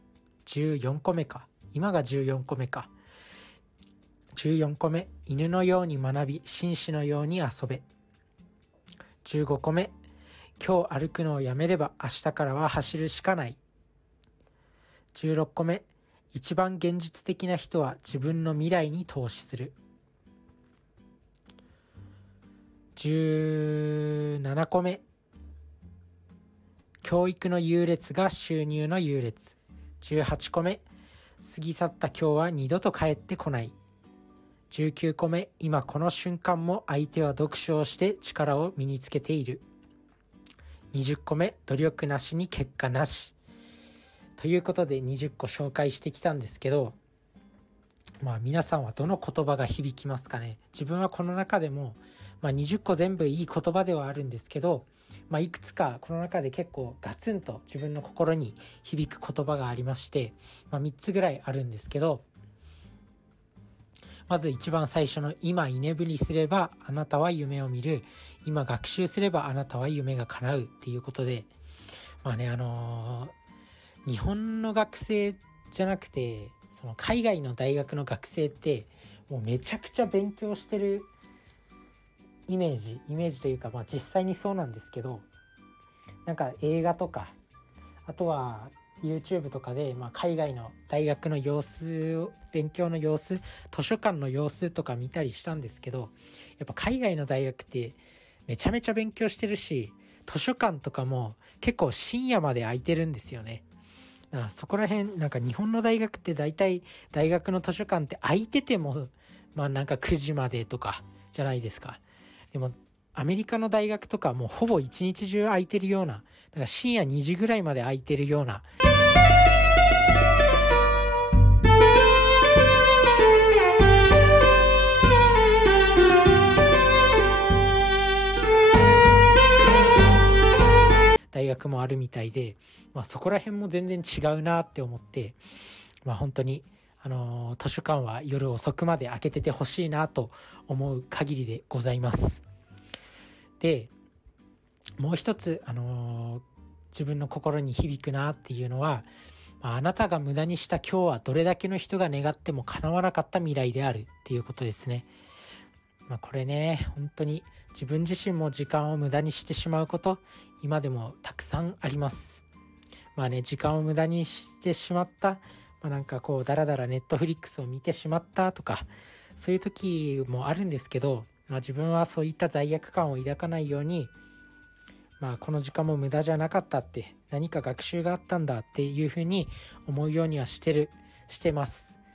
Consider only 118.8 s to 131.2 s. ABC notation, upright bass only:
X:1
M:4/4
L:1/8
Q:1/4=97
K:none
V:1 name="Upright bass" clef=bass
G,,, G,,,3 G,,,4 | G,,, G,,,3 G,,,4 | G,,, G,,,3 G,,,4 | G,,, G,,,3 G,,,4 |
G,,, G,,,3 G,,,2 G,,,2 |]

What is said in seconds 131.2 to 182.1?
大学もあるみたいで、まあそこら辺も全然違うなって思って、まあ本当に、あのー、図書館は夜遅くまで開けててほしいなと思う限りでございます。で、もう一つ、あのー、自分の心に響くなっていうのは、まあ、あなたが無駄にした今日はどれだけの人が願っても叶わなかった未来であるっていうことですね。まあこれね、本当に自分自身も時間を無駄にしてしまうこと、今でもたくさんあります。まあね、時間を無駄にしてしまった、まあなんかこう、だらだらネットフリックスを見てしまったとか、そういう時もあるんですけど、まあ自分はそういった罪悪感を抱かないように、まあこの時間も無駄じゃなかったって、何か学習があったんだっていうふうに思うようにはしてる、してます。